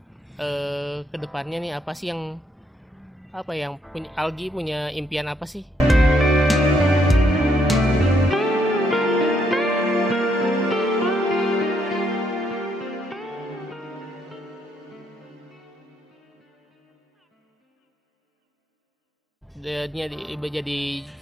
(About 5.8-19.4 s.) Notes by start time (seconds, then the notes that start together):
Already playing: D3 C4 F#4 D5
5.90 D2 F#4 C5 D5, kick, closed hi-hat
6.21 D5
6.50 D#4, snare, closed hi-hat
6.79 F#2 D4
7.10 D#4, kick, closed hi-hat
7.40 D2
7.70 C2 A3, snare, closed hi-hat
8.00 F#1 C4
8.30 G3 A#3 F4 G4 A4 A5
8.79 G4
8.91 F4 A#4
9.21 D#4
9.51 F4 D5
10.10 A#3 A#4
10.41 C4
10.71 G4 A4
11.02 G4
11.31 F4
11.61 D#4
11.91 F4
12.51 A#3
12.80 C4
13.11 D3 D#3 C4 F#4 A4
13.59 G4
13.71 D#4 A#4
14.01 D4
14.31 D#4 A4
14.91 A3
15.21 C4
15.51 F#4
16.11 D#4
16.41 D4
16.71 D#4
17.31 A3
17.61 C4